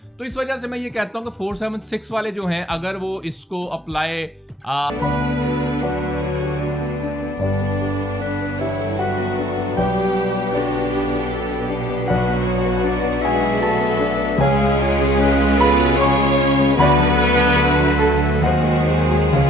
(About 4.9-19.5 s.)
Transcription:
Already playing: B3 D4 F#4 G4 A4 D5 G5 A5
5.00 D2 D3 B3 D4 B4 D5 F#5 B5
5.22 B3
5.39 A4
5.45 F#4
5.63 B3
5.81 F#3 D4 F#4 B4 D5 F#5
6.01 B3
6.22 F#4 C#5
6.42 G4
6.60 F#4 D5
6.80 B3
7.03 D4
7.21 B3
7.39 G1 G2 D3 B3 D4 G4 B4 D5
7.61 B3
7.81 G4
8.01 B3
8.21 D4 B4
8.41 B3
8.58 E3 E4 G4 C#5 E5
8.80 A4
8.97 F#3 F#4 G4 B4 F#5
9.19 B3
9.38 D4 A4
9.58 B3
9.77 B1 B2 G3 G4 B4 D5 G5
9.99 B3
10.17 G4
10.36 B3
10.54 D3 D4 F#4 G4 B4 D5
10.75 B3
10.93 G4
11.14 A4
11.32 G4 A4
11.51 B3
11.69 D4 G4
11.89 B3
12.07 B1 F#3 B3 D4 F#4 B4 D5 F#5
12.28 B3
12.43 F#4 C#5
12.65 B3
12.83 D4 D5
13.03 B3
13.22 G#3 F#4 G#4 E5 G#5
13.41 G#4
13.60 A3 F#4 A4 A5
13.80 B3
13.99 D4
14.16 B3
14.38 C#2 C#3 G#3 C#4 F4 G#4 C#5 F5 G#5
14.61 G#3
14.81 F4 C#5
15.01 G#3
15.18 C#4 B4
15.39 G#3
15.58 B3 F4 A4 B4 B5
15.78 F#4
15.96 C#4 F4 G#4 C#5
16.01 F5 G#5 C#6
16.18 G#3
16.38 C#4
16.59 G#3
16.75 D2 D3 A3 B3 F#4 B4
16.79 D5 F#5 B5
16.98 F#3
17.16 A4 B4
17.37 F#3
17.56 A3
17.79 F#3
17.97 A3 A4 A5
18.41 D#2 D#3 F#3 G#3 C4 F#4 G#4 A#4 D#5 F#5
18.45 C5
18.63 G#3
18.86 G#4 C5
19.11 G#3
19.32 C#2 C#3 F3 C#4 F4 G#4 C#5 F5

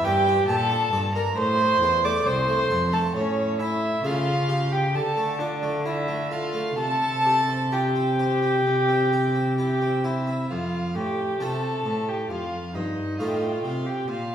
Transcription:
0.04 G2 G4 A#4 G5
0.28 D4
0.47 A#2 G4 A4 A5
0.71 D4
0.93 G2 D5
1.15 D4 A#4 A#5
1.37 A2 C5 C6
1.60 A3
1.81 E2 E4
2.05 A3 D5 D6
2.26 C2 C4 C5 C6
2.48 A3
2.70 F2 A4
2.93 A3 A4 A5
3.15 A2 C#4 C#5
3.60 E4 E5
4.04 C#3 A3 F4 F5
4.49 G4
4.73 G4 G5
4.95 D3 A4 A5
5.17 A3
5.39 D4 F4 D5
5.63 A3
5.85 E4 F4 E5
6.08 A3
6.31 F4 A4 F5
6.54 A3
6.77 C3 A4 A5
7.02 C4
7.26 G4
7.49 C4
7.72 F4 G4 G5
7.96 C4
8.19 C5
8.43 C4
8.66 C3
8.89 C4
9.13 G4
9.35 C4
9.57 E4 G4 G5
9.82 C4
10.04 E4 C5 E5
10.27 C4
10.50 F2 F4 F5
10.95 A2 G4 G5
11.40 C3 A3 C4 F4 A4 A5
11.86 A2
12.08 G4 G5
12.30 F2 F4 F5
12.75 G2 D#4 D#5
13.19 A2 A3 D#4 F4 F5
13.28 G5
13.35 F5
13.43 G5
13.52 F5
13.59 G5
13.64 C3
13.68 F5
13.86 G4 G5
14.08 A#2 F4 F5

